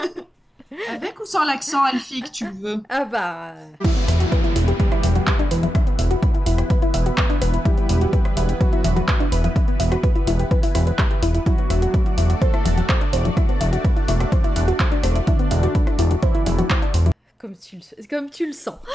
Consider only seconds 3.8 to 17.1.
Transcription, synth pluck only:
\new Staff \with { instrumentName = "Synth pluck" } { \time 4/4 \key e \minor \tempo 4 = 126 e'16 b16 e''16 fis'16 b'16 e'16 e'16 g'16 b'16 e'16 e''16 fis'16 b'16 d'16 b'16 e'16 | e'16 b16 e''16 fis'16 b'16 e'16 e'16 g'16 b'16 e'16 e''16 fis'16 b'16 d'16 b'16 e'16 | e'16 b16 e''16 fis'16 b'16 e'16 e'16 g'16 b'16 e'16 e''16 fis'16 b'16 d'16 b'16 e'16 | e'16 b16 e''16 fis'16 b'16 e'16 e'16 g'16 b'16 e'16 e'16 b'16 g'16 g'16 e'16 e'16 |
e'16 b16 e''16 fis'16 b'16 e'16 e'16 fis'16 c''16 e'16 e''16 fis'16 c''16 d'16 c''16 e'16 | e'16 b16 e''16 fis'16 b'16 e'16 e'16 fis'16 c''16 e'16 e''16 fis'16 c''16 d'16 c''16 e'16 | e'16 b16 e''16 fis'16 b'16 e'16 e'16 fis'16 c''16 e'16 e''16 fis'16 c''16 d'16 c''16 e'16 | }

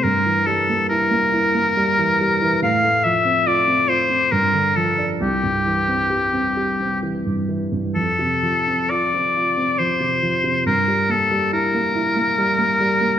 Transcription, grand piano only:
\new Staff \with { instrumentName = "Grand piano" } { \clef bass \time 3/4 \key f \major \tempo 4 = 69 g,16 e16 g16 bes16 e'16 bes16 e'16 bes16 g16 e16 g16 e16 | a,16 a16 f16 c'16 f'16 c'16 f'16 c'16 g,16 d16 f16 d'16 | c,16 g,16 e16 c'16 g'16 c'16 g'16 c'16 e16 g,16 e16 g,16 | f,16 c16 f16 c'16 f'16 c'16 f'16 c'16 f16 c16 f16 c16 |
g,16 g16 bes16 g16 e'16 bes16 e'16 bes16 g16 bes16 g16 bes16 | }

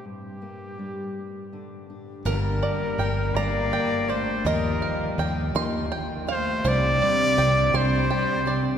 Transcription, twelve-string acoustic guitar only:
\new Staff \with { instrumentName = "Twelve-string acoustic guitar" } { \time 6/8 \key g \minor \tempo 4. = 55 r2. | <g, d g bes d' g'>4 <g bes d' g'>8 <g, d g bes d' g'>4 <g d' g'>8 | <ees f bes ees' g'>4 <f bes ees' g'>8 <ees f bes ees' g'>4 <ees' g'>8 | <c g c' d' g'>4 <g c' d' g'>8 <c g c' d' g'>4 <c' d' g'>8 | }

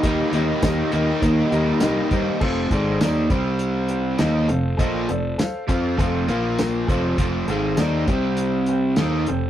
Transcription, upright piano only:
\new Staff \with { instrumentName = "Upright piano" } { \time 4/4 \key f \mixolydian \tempo 4 = 101 <g' bes' ees''>8 <g' bes' ees''>8 <g' bes' ees''>8 <g' bes' ees''>8 <g' bes' ees''>8 <g' bes' ees''>8 <g' bes' ees''>8 <g' bes' c''>8 | <a' c'' f''>8 <a' c'' d''>8 <a' c'' d''>8 <g' c'' g''>4 <g' c'' g''>8 <a' c'' f''>8 <a' c'' f''>8 | <a' c'' ees''>8 <a' c'' d''>8 <a' c'' f''>8 <a' c'' f''>8 <a' c'' f''>8 <f' bes' f''>4 <a' c'' f''>8~ | <a' c'' f''>8 <a' c'' f''>8 <a' c'' d''>8 <g' c'' g''>4 <g' c'' g''>8 <a' c'' f''>8 <a' c'' g''>8 | }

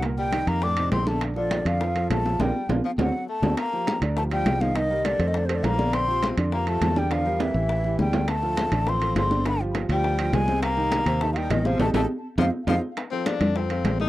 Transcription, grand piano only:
\new Staff \with { instrumentName = "Grand piano" } { \time 4/4 \key bes \major \tempo 4 = 204 <bes, bes bes'>4 <ees ees' g'>4 <a, a a'>8 <c c' ees'>4 <d d' d''>8~ | <d d' d''>8 <f f' a'>4 <d d' d''>8 <f f' a'>8 <f f' a'>4 <f f' a'>8 | <bes d' f'>8 r8 <bes d' f'>8 r8 <c' d' fis'>8 r4 <c' d' fis'>8 | \key g \minor r8 <f f' g'>4 <d d' d''>8 <f f' g'>8 <f f' g'>4 <ees ees' ees''>8 |
<ees ees' ees''>8 <g g' bes'>4 <a a' c''>4 <a a' c''>4 <d d' d''>8~ | <d d' d''>8 <f f' g'>4 <d d' d''>8 <f f' g'>8 <f f' g'>4 <d d' d''>8 | <d d' d''>8 <g g' bes'>4 <e e' g'>4 <e e' g'>4 <d d' d''>8~ | <d d' d''>8 <f f' a'>4 <d d' d''>8 <f f' a'>8 <f f' a'>4 <d d' d''>8 |
<d d' d''>8 <f f' g'>4 <f f' g'>4 <f f' g'>4 <c c' c''>8~ | <c c' c''>8 <ees ees' g'>4 <c c' c''>8 <ees ees' g'>8 <ees ees' g'>4 <c c' c''>8 | <ees' g' a'>8 <ees' g' a'>8 r4 <c' ees' f'>8 r8 <c' ees' f'>8 r8 | \key f \mixolydian r8 <f f' a'>4 <d d' d''>8 <f f' a'>8 <f f' a'>4 <g g' a'>8 | }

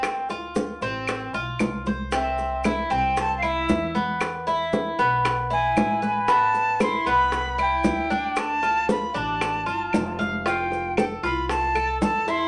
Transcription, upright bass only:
\new Staff \with { instrumentName = "Upright bass" } { \clef bass \time 4/4 \key d \dorian \tempo 4 = 115 d,4. a,,4 b,,8 c,4~ | c,4. c,4. e,4~ | e,4. b,,4. a,,4~ | a,,4. c,4. d,4~ |
d,4. a,,4 g,,8 f,,4~ | f,,4. c,4. e,4 | }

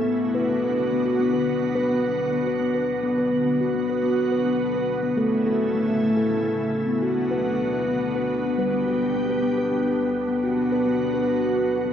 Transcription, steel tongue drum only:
\new Staff \with { instrumentName = "Steel tongue drum" } { \time 3/4 \key b \minor \tempo 4 = 106 << { b2. | b2. | r2. | a2. |
b2. | g2. | b2. | } \\ { r8 b'16 b16 b'8 b16 fis'16 b16 b'8 b16 | b'16 b16 b'8 b16 b'16 b16 b'8 b16 b'16 b16 | b16 fis'16 b16 b'16 b8 b'16 b8 b'8 b16 | a'16 a16 a'8 a16 a'16 a16 a'16 a16 a'16 a8 |
r16 fis'16 b16 b'16 b8 b'16 b8 b'8 b16 | b'16 b16 b'8 b16 b'16 b16 b'16 b16 b'16 b8 | r16 fis'16 b16 b'16 b8 b'16 b8 b'8 b16 | } >> }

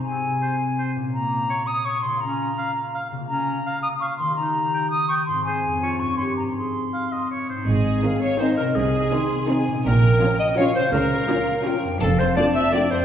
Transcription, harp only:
\new Staff \with { instrumentName = "Harp" } { \time 3/4 \key aes \major \tempo 4 = 166 <c c' ees' aes'>2. | <bes, des' f' des''>2. | <des bes f' f''>2. | <des bes f' f''>2. |
<ees bes g' ees''>2. | <aes, c' aes' ees''>4 <f, des' aes' des''>4 <g, des' ees' bes'>4 | <aes, c' ees' aes'>2. | <aes, c' ees' aes'>2. |
<c c' ees' aes'>2. | <bes, des' f' des''>2. | <des des' f' des''>2. | \key d \dorian <f, d' f' a'>2. | }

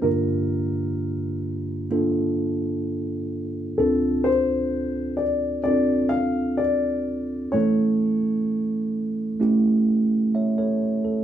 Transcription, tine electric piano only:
<<
  \new Staff \with { instrumentName = "Tine electric piano" } { \time 4/4 \key d \minor \tempo 4 = 64 << { r1 | r1 | r2. <cis'' e''>16 <a' cis''>8 a'16 | } \\ { <bes d' f' g'>2 <bes d' f' a'>2 | <c' d' f' a'>2 <c' d' f' a'>2 | <a cis' e' a'>2 <a cis' e' g'>2 | } >> }
  \new Staff \with { instrumentName = "Tine electric piano" } { \clef bass \time 4/4 \key d \minor <g, d>1 | <d, a,>1 | <a, e>1 | }
>>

